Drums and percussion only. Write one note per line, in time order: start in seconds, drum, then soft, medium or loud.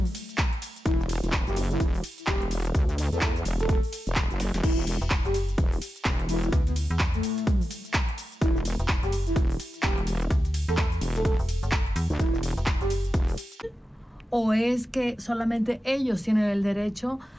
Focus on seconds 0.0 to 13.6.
0.05 open hi-hat medium
0.05 shaker soft
0.15 closed hi-hat medium
0.15 open hi-hat loud
0.15 ride medium
0.15 shaker medium
0.29 closed hi-hat medium
0.29 shaker soft
0.38 kick loud
0.38 snare loud
0.38 clap loud
0.38 closed hi-hat medium
0.38 shaker soft
0.53 closed hi-hat soft
0.62 closed hi-hat medium
0.62 open hi-hat loud
0.62 ride medium
0.62 shaker medium
0.76 closed hi-hat medium
0.76 shaker soft
0.86 kick loud
0.86 closed hi-hat medium
0.86 closed hi-hat loud
0.86 shaker soft
1.01 shaker soft
1.09 closed hi-hat medium
1.09 open hi-hat loud
1.09 ride medium
1.09 shaker medium
1.24 closed hi-hat medium
1.24 closed hi-hat soft
1.24 shaker soft
1.32 kick loud
1.32 snare loud
1.32 clap loud
1.32 closed hi-hat medium
1.32 closed hi-hat loud
1.32 shaker soft
1.47 closed hi-hat soft
1.47 shaker soft
1.56 closed hi-hat medium
1.56 open hi-hat loud
1.56 ride medium
1.56 shaker medium
1.71 closed hi-hat medium
1.71 shaker soft
1.80 kick loud
1.80 closed hi-hat medium
1.80 shaker soft
1.94 open hi-hat medium
1.94 shaker soft
2.04 closed hi-hat medium
2.04 open hi-hat loud
2.04 ride medium
2.04 shaker medium
2.18 closed hi-hat medium
2.18 shaker soft
2.27 kick loud
2.27 snare loud
2.27 clap loud
2.27 closed hi-hat medium
2.27 shaker soft
2.42 closed hi-hat soft
2.51 closed hi-hat medium
2.51 open hi-hat loud
2.51 ride medium
2.51 shaker medium
2.65 closed hi-hat medium
2.65 shaker soft
2.75 kick loud
2.75 closed hi-hat medium
2.75 shaker soft
2.89 closed hi-hat soft
2.89 shaker soft
2.98 closed hi-hat medium
2.98 open hi-hat loud
2.98 ride medium
2.98 shaker medium
3.12 closed hi-hat medium
3.12 shaker soft
3.21 kick loud
3.21 snare loud
3.21 clap loud
3.21 closed hi-hat medium
3.21 shaker soft
3.36 closed hi-hat soft
3.36 shaker soft
3.45 closed hi-hat medium
3.45 open hi-hat loud
3.45 ride medium
3.45 shaker medium
3.60 closed hi-hat medium
3.60 closed hi-hat soft
3.60 shaker soft
3.69 kick loud
3.69 closed hi-hat medium
3.69 shaker soft
3.83 open hi-hat medium
3.83 shaker soft
3.93 closed hi-hat medium
3.93 open hi-hat loud
3.93 ride medium
3.93 shaker medium
4.07 closed hi-hat medium
4.07 shaker soft
4.16 kick loud
4.16 snare loud
4.16 clap loud
4.16 closed hi-hat medium
4.16 shaker soft
4.31 closed hi-hat soft
4.31 shaker soft
4.40 snare loud
4.40 closed hi-hat medium
4.40 open hi-hat loud
4.40 ride medium
4.40 shaker medium
4.54 snare loud
4.54 closed hi-hat medium
4.54 shaker soft
4.63 kick loud
4.63 closed hi-hat medium
4.63 crash medium
4.63 shaker soft
4.79 shaker soft
4.87 closed hi-hat medium
4.87 open hi-hat loud
4.87 ride medium
4.87 shaker medium
5.01 closed hi-hat medium
5.01 closed hi-hat soft
5.01 shaker soft
5.10 kick loud
5.10 snare loud
5.10 clap loud
5.10 closed hi-hat medium
5.10 closed hi-hat loud
5.10 shaker soft
5.25 closed hi-hat soft
5.25 shaker soft
5.34 closed hi-hat medium
5.34 open hi-hat loud
5.34 ride medium
5.34 shaker medium
5.49 closed hi-hat medium
5.49 shaker soft
5.58 kick loud
5.58 closed hi-hat medium
5.58 shaker soft
5.72 open hi-hat medium
5.72 shaker soft
5.82 closed hi-hat medium
5.82 open hi-hat loud
5.82 ride medium
5.82 shaker medium
5.96 closed hi-hat medium
5.96 shaker soft
6.05 kick loud
6.05 snare loud
6.05 clap loud
6.05 closed hi-hat medium
6.05 shaker soft
6.19 closed hi-hat soft
6.29 closed hi-hat medium
6.29 open hi-hat loud
6.29 ride medium
6.29 shaker medium
6.43 closed hi-hat medium
6.43 shaker soft
6.52 kick loud
6.52 closed hi-hat medium
6.52 shaker soft
6.67 closed hi-hat soft
6.67 shaker soft
6.76 closed hi-hat medium
6.76 open hi-hat loud
6.76 ride medium
6.76 shaker medium
6.90 closed hi-hat medium
6.90 shaker soft
6.99 kick loud
6.99 snare loud
6.99 clap loud
6.99 closed hi-hat medium
6.99 shaker soft
7.14 closed hi-hat soft
7.14 shaker soft
7.23 closed hi-hat medium
7.23 open hi-hat loud
7.23 ride medium
7.23 shaker medium
7.38 closed hi-hat medium
7.38 closed hi-hat soft
7.38 shaker soft
7.47 kick loud
7.47 closed hi-hat medium
7.47 shaker soft
7.61 open hi-hat medium
7.61 shaker soft
7.71 closed hi-hat medium
7.71 open hi-hat loud
7.71 ride medium
7.71 shaker medium
7.85 closed hi-hat medium
7.85 shaker soft
7.94 kick loud
7.94 snare loud
7.94 clap loud
7.94 closed hi-hat medium
7.94 shaker soft
8.09 closed hi-hat soft
8.18 closed hi-hat medium
8.18 open hi-hat loud
8.18 ride medium
8.18 shaker medium
8.32 closed hi-hat medium
8.32 shaker soft
8.41 kick loud
8.41 closed hi-hat medium
8.41 closed hi-hat loud
8.41 shaker soft
8.57 shaker soft
8.65 closed hi-hat medium
8.65 open hi-hat loud
8.65 ride medium
8.65 shaker medium
8.79 closed hi-hat soft
8.79 shaker soft
8.88 kick loud
8.88 snare loud
8.88 clap loud
8.88 closed hi-hat medium
8.88 shaker soft
9.03 closed hi-hat soft
9.03 shaker soft
9.12 closed hi-hat medium
9.12 open hi-hat loud
9.12 ride medium
9.12 shaker medium
9.27 closed hi-hat medium
9.27 shaker soft
9.36 kick loud
9.36 closed hi-hat medium
9.36 shaker soft
9.50 open hi-hat medium
9.50 shaker soft
9.60 closed hi-hat medium
9.60 open hi-hat loud
9.60 ride medium
9.60 shaker medium
9.74 closed hi-hat medium
9.74 shaker soft
9.83 kick loud
9.83 snare loud
9.83 clap loud
9.83 closed hi-hat medium
9.83 shaker soft
9.98 closed hi-hat soft
10.07 closed hi-hat medium
10.07 open hi-hat loud
10.07 ride medium
10.07 shaker medium
10.21 closed hi-hat medium
10.21 shaker soft
10.30 kick loud
10.30 closed hi-hat medium
10.30 closed hi-hat loud
10.30 shaker soft
10.45 closed hi-hat soft
10.45 shaker soft
10.54 closed hi-hat medium
10.54 open hi-hat loud
10.54 ride medium
10.54 shaker medium
10.68 closed hi-hat soft
10.68 shaker soft
10.77 kick loud
10.77 snare loud
10.77 clap loud
10.77 closed hi-hat medium
10.77 shaker soft
10.92 closed hi-hat soft
10.92 shaker soft
11.01 closed hi-hat medium
11.01 open hi-hat loud
11.01 ride medium
11.01 shaker medium
11.16 closed hi-hat medium
11.16 closed hi-hat soft
11.16 shaker soft
11.25 kick loud
11.25 closed hi-hat medium
11.25 shaker soft
11.39 open hi-hat medium
11.39 shaker soft
11.49 closed hi-hat medium
11.49 open hi-hat loud
11.49 ride medium
11.49 shaker medium
11.63 closed hi-hat medium
11.63 shaker soft
11.72 kick loud
11.72 snare loud
11.72 clap loud
11.72 closed hi-hat medium
11.72 shaker soft
11.87 closed hi-hat soft
11.96 closed hi-hat medium
11.96 open hi-hat loud
11.96 ride medium
11.96 shaker medium
12.10 closed hi-hat medium
12.10 shaker soft
12.19 kick loud
12.19 closed hi-hat medium
12.19 shaker soft
12.34 shaker soft
12.43 closed hi-hat medium
12.43 open hi-hat loud
12.43 ride medium
12.43 shaker medium
12.57 closed hi-hat medium
12.57 closed hi-hat soft
12.57 shaker soft
12.66 kick loud
12.66 snare loud
12.66 clap loud
12.66 closed hi-hat medium
12.66 shaker soft
12.81 closed hi-hat soft
12.81 shaker soft
12.90 closed hi-hat medium
12.90 open hi-hat loud
12.90 ride medium
12.90 shaker medium
13.05 closed hi-hat medium
13.05 shaker soft
13.14 kick loud
13.14 closed hi-hat medium
13.14 shaker soft
13.28 open hi-hat medium
13.28 shaker soft
13.38 closed hi-hat medium
13.38 open hi-hat loud
13.38 ride medium
13.38 shaker medium
13.52 closed hi-hat medium
13.52 shaker soft